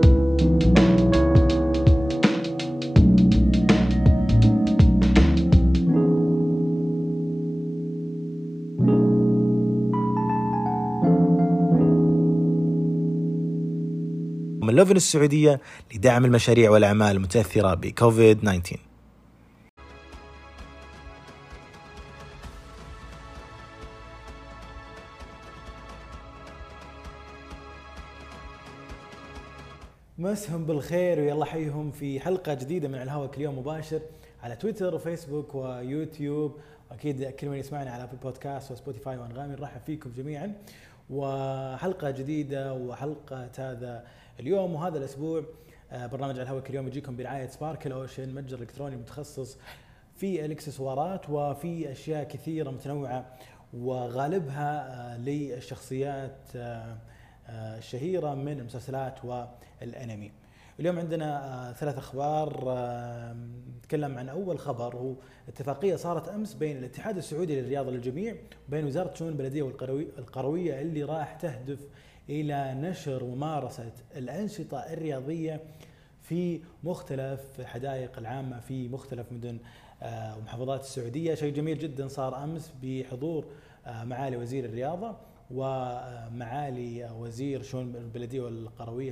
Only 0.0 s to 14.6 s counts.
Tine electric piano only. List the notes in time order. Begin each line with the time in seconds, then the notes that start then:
Already playing: E4 B4
0.40 E3 B3 D#4
0.76 E4 C#5
1.12 E4 C#5
2.96 G#3 A3 C#4 D#4
4.43 G#3 A3 C#4 D#4
5.16 F3 C4 E4
5.87 E3 B3
5.92 C#4 D#4
5.96 G#4
8.79 B2 F#3
8.83 A3 C#4 D4
8.88 G#4
8.93 D#4
9.94 B5
10.17 A5
10.30 A5
10.53 G#5
10.66 F#5
11.02 E3 F3 C4 D4 F5
11.07 A4
11.39 F5
11.72 E3 B3
11.76 C#4 D#4
11.81 G#4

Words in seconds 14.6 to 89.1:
من لوفن السعودية لدعم المشاريع والأعمال المتأثرة بكوفيد 19 مسهم بالخير ويلا حيهم في حلقة جديدة من الهواء كل يوم مباشر. على تويتر وفيسبوك ويوتيوب واكيد كل من يسمعنا على أبل بودكاست وسبوتيفاي وأنغامي نرحب فيكم جميعا وحلقة جديدة وحلقة هذا اليوم وهذا الأسبوع آه، برنامج على الهواء كل يوم يجيكم برعاية Sparkle Ocean متجر إلكتروني متخصص في الإكسسوارات وفي أشياء كثيرة متنوعة وغالبها آه، للشخصيات آه، الشهيرة من المسلسلات والأنمي. اليوم عندنا آه، ثلاث أخبار آه، نتكلم عن أول خبر هو اتفاقية صارت أمس بين الاتحاد السعودي للرياضه للجميع وبين وزارة الشؤون البلدية والقرويه اللي راح تهدف إلى نشر وممارسه الأنشطة الرياضية في مختلف الحدائق العامة في مختلف مدن آه، ومحافظات السعودية. شيء جميل جدا صار أمس بحضور معالي وزير الرياضة ومعالي وزير شؤون البلدية والقروية